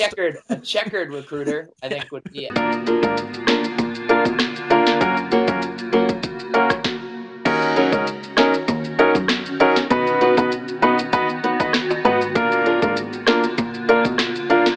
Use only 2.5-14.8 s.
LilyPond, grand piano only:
\new Staff \with { instrumentName = "Grand piano" } { \time 4/4 \key ees \minor \tempo 4 = 98 <bes d' f' bes'>16 r8 <bes d' f' bes'>16 r4. <bes d' f' bes'>16 r8. <bes d' f' bes'>8 | <bes des' ges' bes'>16 r8 <bes des' ges' bes'>16 r4. <bes des' ges' bes'>16 r4 r16 | <des' ees' ges' bes'>8. <des' ees' ges' bes'>16 r8 <des' ees' ges' bes'>16 r8. <des' ees' ges' bes'>16 r8. <des' ees' ges' bes'>16 r16 | <b dis' fis' b'>8. <b dis' fis' b'>16 r8 <b dis' fis' b'>16 r16 <b dis' fis' b'>16 r8 <b dis' fis' b'>16 r8 <b dis' fis' b'>16 r16 |
<bes d' f' bes'>8. <bes d' f' bes'>16 r8 <bes d' f' bes'>16 r8. <bes d' f' bes'>16 r8. <bes d' f' bes'>16 r16 | }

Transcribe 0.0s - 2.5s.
checkered a checkered recruiter. I think would be